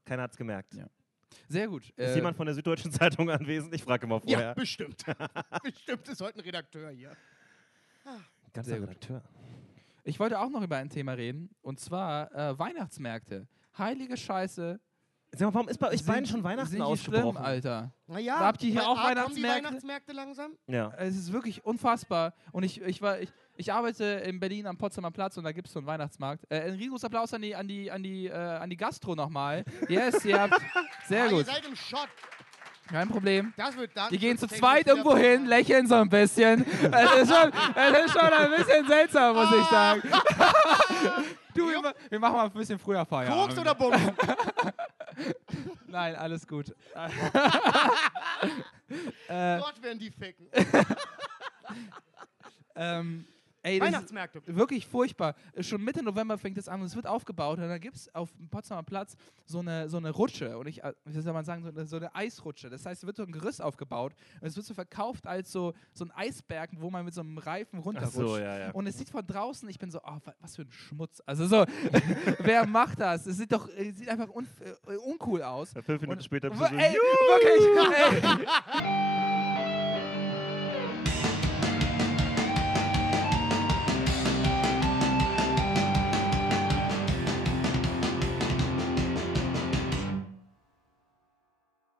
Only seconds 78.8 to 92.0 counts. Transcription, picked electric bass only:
81.06 G1
81.43 G1
81.81 G1
82.19 G1
82.37 G1
82.56 G1
82.94 G1
83.32 G1
83.70 G1
83.89 C2
84.07 C2
84.45 C2
84.83 C2
85.20 C2
85.40 C2
85.58 G1
85.95 G1
86.33 G1
86.71 G1
86.89 G1
87.09 F1
87.26 F1
87.46 F1
87.64 F1
87.84 F1
88.03 F1
88.22 F1
88.41 F1
88.60 F1
88.79 F1
88.97 F1
89.17 F1
89.36 F1
89.55 F1
89.73 F1
89.92 G1

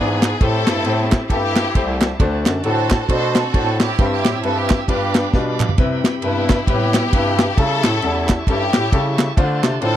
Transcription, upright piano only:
Already playing: E3 B3 E4 G#4 D5
0.41 A2 A3 E4 G4 C5
0.85 A3 E4 G4 C5
1.30 A3 E4 G4 A4
1.75 A3 E4 G4 C5
2.20 D3 A3 D4 F#4 C5
2.64 A3 D4 F#4 A4
3.08 A3 D4 F#4 C5
3.54 A3 D4 F#4 C5
3.98 G2 G3 C4 E4 C5
4.43 G3 C4 E4 B4
4.88 G2 G3 D4 F4 B4
5.33 G3 D4 F4 B4
5.78 C3 G3 C4 E4 B4
6.23 C3 G3 E4 B4
6.68 C3 G3 E4 B4
7.12 C3 G3 E4 B4
7.58 C#3 G3 C#4 E4 A4
8.02 G3 C#4 E4 A4
8.48 G3 C#4 E4 A4
8.93 G3 C#4 E4 A4
9.37 D3 A3 D4 F4 C5
9.81 A3 D4 F4 C5

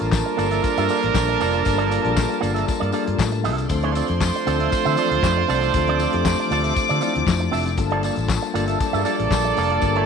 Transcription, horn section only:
Already playing: F3 D4 A#4
3.71 A3 F4 C5
8.81 A#3 A4 D5

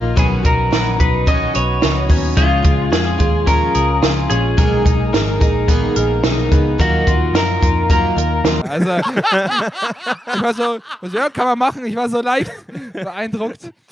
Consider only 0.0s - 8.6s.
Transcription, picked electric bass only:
Already playing: A#1
0.17 B1
0.45 B1
0.72 A#1
1.00 B1
1.56 B1
1.84 C#2
2.10 D#2
2.37 C#2
2.65 C#2
2.92 F2
3.20 D#2
3.76 C#2
4.03 C#2
4.31 A#1
4.58 B1
4.86 B1
5.14 G#1
5.41 A#1
5.97 A#1
6.24 B1
6.52 C#2
6.79 D#2
7.07 D#2
7.33 F#2
7.63 F2
8.17 D#2
8.44 D#2

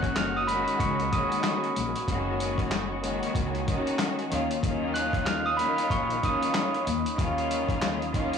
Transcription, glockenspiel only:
Already playing: F#6 F#7
0.16 F6 F7
0.37 D#6 D#7
0.47 B5 B6
0.80 C#6 C#7
1.12 D#6 D#7
4.94 F#6 F#7
5.26 F6 F7
5.46 D#6 D#7
5.57 B5 B6
5.91 C#6 C#7
6.24 D#6 D#7

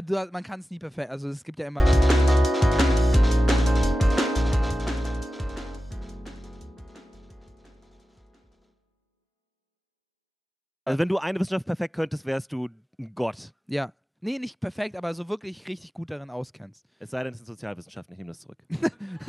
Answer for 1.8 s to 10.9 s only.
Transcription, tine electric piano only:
Already playing: C#4 E4 F#4 B4 D#5
2.27 C#4 E4 F#4 B4 D#5
2.61 C#4 E4 F#4 B4 D#5
3.13 A#3 C#4 D#4 G#4 C5
3.66 A#3 C#4 D#4 G#4 C5
4.00 A#3 C#4 D#4 G#4 C5
4.52 A#3 C#4 D#4 G#4 C5
5.04 A#3 C#4 D#4 G#4 C5
5.39 A#3 C#4 D#4 G#4 C5
5.90 F#3 A3 B3 E4 G#4
6.43 F#3 A3 B3 E4 G#4
6.77 F#3 A3 B3 E4 G#4
7.29 F#3 A3 B3 E4 G#4
7.82 F#3 A3 B3 E4 G#4
8.16 F#3 A3 B3 E4 G#4

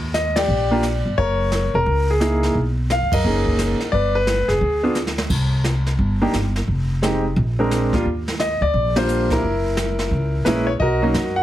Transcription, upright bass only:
Already playing: D#2
0.48 A#1
1.05 G1
1.18 F#1
1.74 E1
1.86 C#2
2.55 B1
3.01 D#2
3.13 F#2
3.24 F#1
3.93 G1
4.48 F1
4.61 D2
5.30 C2
5.99 G1
6.32 G1
6.67 F1
7.36 A#1
8.05 D#2
8.61 D2
8.74 A#1
9.42 F#1
10.11 C#2
10.45 A#1
10.80 B1
11.14 F#2

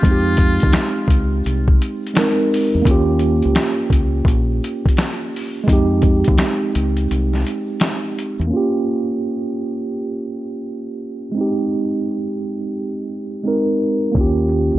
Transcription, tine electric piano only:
0.02 G#3 C4
0.08 D#4 G4
2.14 G#3 C4 D#4
2.18 A#4
2.82 A#3 C#4
2.88 F4 G4
5.64 G#3 C4
5.70 D#4 G4
8.47 A#3 C#4
8.53 F4 G4
11.32 G#3 C4
11.38 D#4 G4
13.43 G#3 C4 D#4
13.48 A#4
14.12 A#3 C#4
14.18 F4 G4

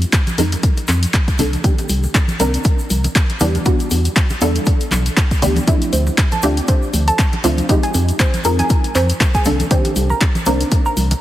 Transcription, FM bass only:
0.38 F2
0.89 F2
1.39 C2
1.89 C2
2.40 C2
2.90 C2
3.41 E2
3.91 E2
4.41 E2
4.92 B1
5.42 D2
5.93 D2
6.43 D2
6.94 D2
7.44 D2
7.94 F2
8.45 F2
8.95 F2
9.46 C2
9.96 C2
10.46 C2
10.97 C2

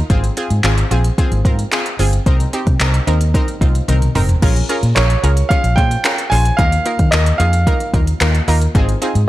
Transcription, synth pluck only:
0.10 C4 F4 G#4
0.37 C4 F4 G#4
0.64 C4 F4 G#4
0.91 C4 F4 G#4
1.18 C4 F4 G#4
1.45 C4 F4 A#4
1.72 C4 F4 G#4
1.99 C4 F4 G#4
2.26 C4 D#4 A#4
2.53 C4 D#4 G4
2.80 C4 D#4 A#4
3.07 C4 D#4 A#4
3.34 C4 D#4 A#4
3.61 C4 D#4 F4
3.88 C4 D#4 A#4
4.15 C4 D#4 A#4
4.42 C#4 F4 G#4 A#4
4.69 C#4 F4 G#4 A#4
4.96 C#4 F4 G#4 A#4
5.23 C#4 F4 G#4 A#4
5.50 C#4 F4 G#4 C#5
5.77 C#4 F4 G#4 C5
6.04 C#4 F4 G#4 A#4
6.31 C#4 F4 G#4 C5
6.59 A#3 D#4 F4 A#4
6.86 A#3 D#4 F4 A#4
7.13 A#3 D#4 F4 A#4
7.40 A#3 D#4 F4 G#4
7.67 A#3 D#4 F4 A#4
7.94 A#3 D#4 F4 A#4
8.21 A#3 D#4 F4 A#4
8.48 A#3 D#4 F4 A#4
8.75 C4 D#4 F4 G#4
9.02 C4 D#4 F4 G#4

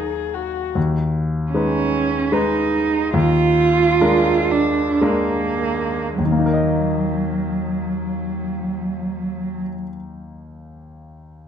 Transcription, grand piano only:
Already playing: D#2 F#3 D#4 A#4
0.75 D#2
1.54 G#3 D#4 B4
2.32 G#3 D#4 B4
3.14 D#2
4.01 G#3 D4 A#4
5.01 G#3 D4 A#4
6.18 D#2
6.25 D#3
6.32 A#3
6.39 D#4
6.46 A#4
6.53 D#5

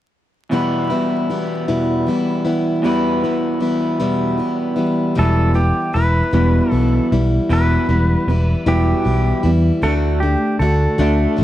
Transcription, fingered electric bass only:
5.18 E1
5.95 E1
6.33 E1
6.72 B1
7.12 B1
7.50 E1
7.89 E1
8.27 E1
8.66 E1
9.06 B1
9.44 E2
9.82 D2
10.60 D2
10.99 D2
11.38 A1

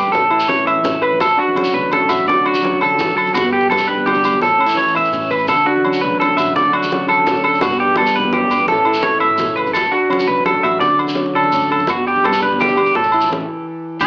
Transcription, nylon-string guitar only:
Already playing: G2 G3 B3 D4
0.12 A2
0.31 E4
0.49 E3 C#4
0.67 E4
0.84 A2 C#4
1.02 B4
1.19 muted nylon-string guitar stroke
1.38 D4
1.55 F#3 C#4
1.74 D4
1.92 A2 C#4
2.10 F#4
2.27 D3
2.46 D4
2.62 F#3 C#4
2.81 D3
2.98 E3
3.16 F#3
3.34 G2
3.70 G3 B3
3.88 D4
4.07 D3
4.24 G4
4.42 A2
4.58 C#4
4.66 E4
4.74 E3 C#4
4.94 E4
5.12 A2 C#4
5.31 B4
5.49 D3
5.67 D4
5.85 F#3 C#4
6.04 D4
6.20 C#4, muted nylon-string guitar stroke
6.40 F#4
6.57 D3
6.73 D4
6.92 F#3 C#4
7.09 D4
7.28 A2 C#4
7.48 A4
7.64 G2
7.82 D4
8.00 G3 B3
8.35 F#2
8.52 G2
8.70 A2 E3 C#4 E4 A4
8.86 E4
9.02 E3 C#4
9.21 A2
9.37 B2
9.54 C#3
9.72 muted nylon-string guitar stroke
9.92 D4
10.09 F#3 C#4
10.28 D4
10.45 A2 C#4
10.65 F#4
10.82 D3
10.99 D4
11.15 F#3 C#4
11.35 D4
11.52 A2 C#4
11.71 A4
12.07 D4
12.23 G3 B3
12.42 D4
12.58 D3 B3
12.76 G4
12.95 A2
13.14 E4
13.29 E3 C#4
14.02 D3

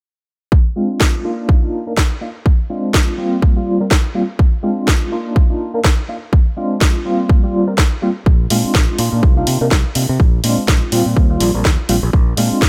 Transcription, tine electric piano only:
0.76 G#3 C4 D4 F4
1.24 A#3 D4 D#4 F4
1.62 A#3 D4 D#4 F4
1.87 A#3 D4 D#4 A#4
2.21 A#3 D4 D#4 F4
2.69 G#3 C4 D4 F4
3.18 G3 A#3 C4 F4
3.56 G3 A#3 C4 F4
3.80 G3 A#3 C4 A#4
4.15 G3 A#3 C4 F4
4.63 G#3 C4 D4 F4
5.12 A#3 D4 D#4 F4
5.50 A#3 D4 D#4 F4
5.74 A#3 D4 D#4 A#4
6.08 A#3 D4 D#4 F4
6.57 G#3 C4 D4 F4
7.05 G3 A#3 C4 F4
7.43 G3 A#3 C4 F4
7.67 G3 A#3 C4 A#4
8.02 G3 A#3 C4 F4
8.50 G#3 C4 D4 F4
8.99 A#3 D4 D#4 F4
9.37 A#3 D4 D#4 F4
9.61 A#3 D4 D#4 A#4
9.95 A#3 D4 D#4 F4
10.44 G#3 C4 D4 F4
10.92 G3 A#3 C4 F4
11.30 G3 A#3 C4 F4
11.54 G3 A#3 C4 A#4
11.89 G3 A#3 C4 F4
12.37 G#3 C4 D4 F4

